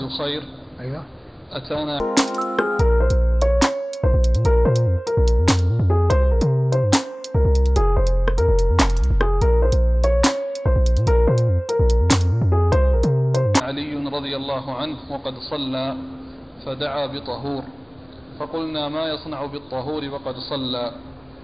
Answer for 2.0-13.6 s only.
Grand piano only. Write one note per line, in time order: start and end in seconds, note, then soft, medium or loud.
2.00 2.55 A#4 medium
2.59 2.76 G#4 medium
2.80 2.97 A#4 medium
3.00 3.39 C5 medium
3.42 4.00 C#5 medium
4.04 4.42 C5 medium
4.45 4.62 A#4 medium
4.65 5.04 C5 medium
5.07 5.86 A#4 medium
5.90 6.07 G#4 medium
6.10 6.27 C5 loud
6.31 6.70 A#4 medium
6.72 7.31 C5 medium
7.34 7.73 A#4 medium
7.76 7.93 G#4 medium
7.97 8.35 C5 medium
8.38 9.17 A#4 medium
9.21 9.38 G#4 medium
9.42 9.59 A#4 medium
9.62 10.01 C5 medium
10.04 10.62 C#5 medium
10.66 11.04 C5 medium
11.07 11.24 A#4 loud
11.27 11.66 C5 medium
11.69 12.48 A#4 medium
12.52 12.69 G#4 medium
12.72 12.89 C5 loud
12.93 13.32 A#4 medium
13.34 13.60 C5 medium